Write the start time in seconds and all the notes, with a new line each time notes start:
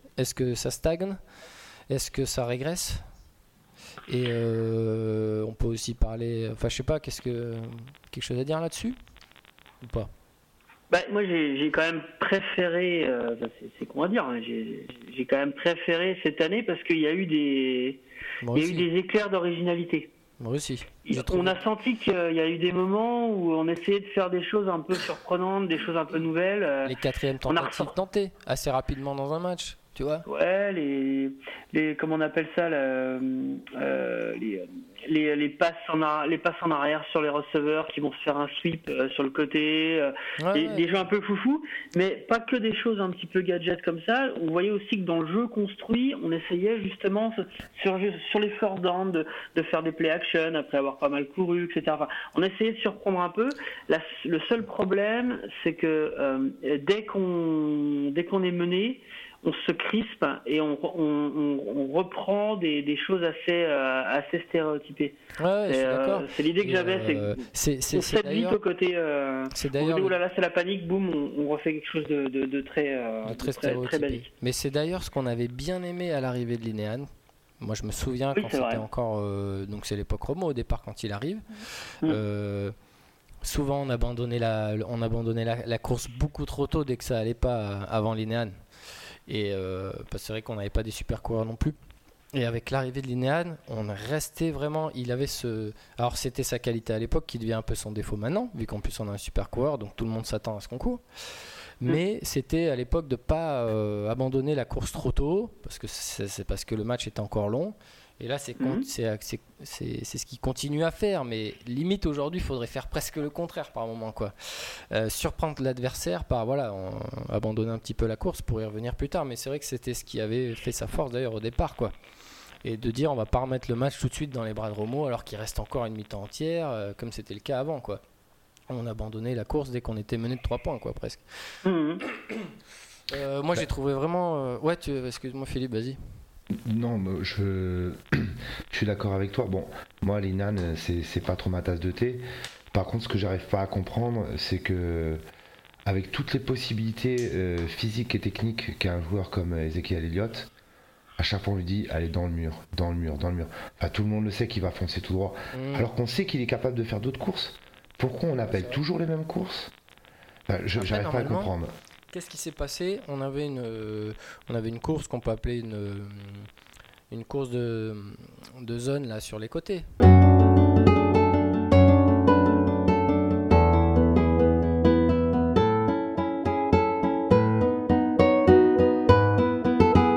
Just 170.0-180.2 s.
170.02 F#2 F#4
170.22 D4
170.39 A3
170.57 D4
170.76 A3
170.87 G#4
170.96 D4
171.14 A3 A4
171.34 D4
171.53 A3
171.72 F#2 C#5
171.88 D4
172.08 A3
172.27 D4 B4
172.46 A3
172.67 D4
172.88 A3 A4
173.09 D4
173.31 A3
173.51 E2 A4
173.73 E4
173.96 B3
174.16 E4 G#4
174.39 B3
174.62 E4
174.85 B3 E4
175.09 E4
175.33 B3
175.56 A2 A4
175.88 C#4 E4
176.17 C#4 E4
176.45 C#4 E4 G#4
176.73 C#4 E4 A4
177.03 C#4 E4
177.31 A2 B4
177.61 B3 D#4
177.89 B3 D#4
178.19 B3 D#4 C#5
178.47 B3 D#4 F#4
178.78 B3 D#4
179.09 G#2 B4
179.38 B3 E4
179.64 B3 E4
179.80 A4
179.95 B3 E4 G#4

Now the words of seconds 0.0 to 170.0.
Est-ce que ça stagne? Est-ce que ça régresse? Et euh, on peut aussi parler. Enfin, je sais pas, qu'est-ce que quelque chose à dire là-dessus? Ou pas? Bah, moi, j'ai quand même préféré, euh, c'est qu'on va dire, hein, j'ai quand même préféré cette année parce qu'il y a eu des, il y a eu des éclairs d'originalité. Moi aussi. On a senti qu'il y a eu des moments où on essayait de faire des choses un peu surprenantes, des choses un peu nouvelles. Euh, les quatrièmes tentatives tentées assez rapidement dans un match tu vois Ouais, les, les comment on appelle ça, euh, les, les, les, passes en les passes en arrière sur les receveurs qui vont se faire un sweep euh, sur le côté, euh, des, jeux un peu foufou, mais pas que des choses un petit peu gadget comme ça. On voyait aussi que dans le jeu construit, on essayait justement sur, sur les first down de, de faire des play action après avoir pas mal couru, etc. Enfin, on essayait de surprendre un peu. La, le seul problème, c'est que dès qu'on dès qu'on est mené, on se crispe et on, reprend des, choses assez, euh, assez stéréotypées. Euh, c'est l'idée que j'avais, c'est qu'on s'aide vite au côté. Euh, c'est d'ailleurs. Oh là là, c'est la panique, boum, on, refait quelque chose de, très, très, stéréotypé. Mais c'est d'ailleurs ce qu'on avait bien aimé à l'arrivée de Linéane. Moi, je me souviens quand c'était encore. donc, c'est l'époque Romo au départ quand il arrive. Mm. souvent, on abandonnait, la, on abandonnait la, la, course beaucoup trop tôt dès que ça allait pas avant Linéane. Et euh, c'est vrai qu'on n'avait pas des super coureurs non plus. Et avec l'arrivée de Linéane, on restait vraiment. Il avait ce. Alors, c'était sa qualité à l'époque qui devient un peu son défaut maintenant, vu qu'en plus on a un super coureur, donc tout le monde s'attend à ce concours. Mais c'était à l'époque de ne pas euh, abandonner la course trop tôt, parce que c'est parce que le match était encore long. Et là, mhm. c'est ce qu'il continue à faire, mais limite aujourd'hui, il faudrait faire presque le contraire par moment, quoi. Euh, surprendre l'adversaire par voilà, abandonner un petit peu la course pour y revenir plus tard. Mais c'est vrai que c'était ce qui avait fait sa force d'ailleurs au départ, quoi. Et de dire on va pas remettre le match tout de suite dans les bras de Romo alors qu'il reste encore une mi-temps entière, euh, comme c'était le cas avant, quoi. On abandonnait la course dès qu'on était mené de 3 points, quoi, presque. Mhm. Euh, moi, j'ai trouvé vraiment. Ouais, tu... excuse-moi, Philippe, vas-y. Non, je, je suis d'accord avec toi. Bon, moi, l'Inan, c'est pas trop ma tasse de thé. Par contre, ce que j'arrive pas à comprendre, c'est que avec toutes les possibilités euh, physiques et techniques qu'a un joueur comme Ezekiel Elliott, à chaque fois on lui dit allez dans le mur, dans le mur, dans le mur. Enfin, tout le monde le sait qu'il va foncer tout droit. Mm. Alors qu'on sait qu'il est capable de faire d'autres courses. Pourquoi on appelle toujours les mêmes courses? Je J'arrive pas à comprendre. Qu'est-ce qui s'est passé On avait une, euh, on avait une course qu'on peut appeler une, euh, une course de, de zone là sur les côtés.